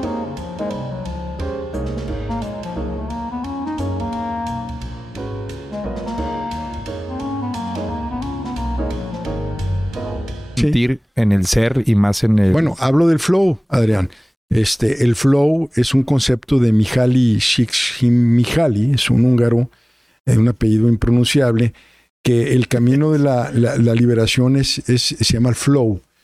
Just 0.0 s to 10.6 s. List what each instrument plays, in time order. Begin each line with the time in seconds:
Already playing: grand piano G#3 C#4 G4 C5
0.02 upright bass F2, grand piano A#3 D#4 G#4 C#5, bass clarinet A#3, ride
0.25 bass clarinet C#3
0.37 upright bass D#2, bass clarinet F3, hi-hat pedal, ride
0.58 bass clarinet G#3, grand piano A#3 D#4 G#4 C5, ride
0.70 upright bass C2, bass clarinet G3, ride
0.91 bass clarinet F#3
1.05 upright bass C#2, bass clarinet F3, ride
1.39 upright bass D#2, grand piano G#3 C#4 G4 C5, ride
1.73 upright bass C2, grand piano A#3 D#4 G#4 C#5, hi-hat pedal, high tom
1.85 snare
1.97 snare
2.07 upright bass G#1, grand piano A#3 D#4 G#4 C#5, kick, crash
2.29 bass clarinet A#3, snare
2.41 upright bass A#1, bass clarinet G#3, hi-hat pedal, ride
2.63 bass clarinet F3, ride
2.76 upright bass C#2, bass clarinet F#3, grand piano A#3 D#4 G#4 C#5
2.97 bass clarinet A3
3.09 upright bass D#2, bass clarinet A#3, ride
3.31 bass clarinet B3
3.44 upright bass F2, bass clarinet C#4, ride
3.66 bass clarinet D#4, snare
3.78 upright bass F#2, grand piano A#3 D#4 G#4 C#5, bass clarinet C#4, hi-hat pedal, ride
4.00 bass clarinet A#3, kick, ride
4.12 upright bass D#2, ride
4.46 upright bass B1, hi-hat pedal, ride
4.69 kick, ride
4.80 upright bass A#1, ride
5.15 upright bass G#1, grand piano G#3 C#4 F#4 B4, ride
5.49 upright bass C#2, hi-hat pedal, ride
5.72 bass clarinet G#3, snare
5.83 upright bass A#1, bass clarinet F#3, grand piano B3 F4 A#4 D#5, high tom
5.95 snare
6.05 bass clarinet A#3, snare
6.17 upright bass C#2, grand piano A#3 D#4 G#4 C#5, kick, crash
6.51 upright bass D#2, hi-hat pedal, ride
6.63 upright bass C#2
6.73 upright bass G#1, ride
6.86 upright bass F2, grand piano A#3 D#4 G#4 C#5, ride
7.08 bass clarinet C4
7.20 upright bass G#2, bass clarinet C#4, ride
7.42 bass clarinet B3
7.53 upright bass F#2, bass clarinet A#3, hi-hat pedal, ride
7.66 snare
7.75 bass clarinet G#3, grand piano A#3 D#4 G#4 C#5, snare, ride
7.88 upright bass D#2, bass clarinet A#3
7.99 upright bass C#2
8.10 upright bass G#1, bass clarinet B3
8.22 upright bass C#2, bass clarinet C#4, ride
8.44 bass clarinet B3, snare
8.56 upright bass B1, bass clarinet A#3, hi-hat pedal, ride
8.78 bass clarinet G#3, grand piano A#3 D#4 G#4 C#5
8.90 upright bass A#1, bass clarinet F#3, ride
9.12 bass clarinet F3, snare
9.25 upright bass G#1, bass clarinet D#3, grand piano A#3 D#4 G#4 C#5, ride
9.59 upright bass F#1, hi-hat pedal, ride
9.93 upright bass G#1, grand piano B3 F4 A#4 D#5, ride
10.15 kick
10.28 upright bass A#1, ride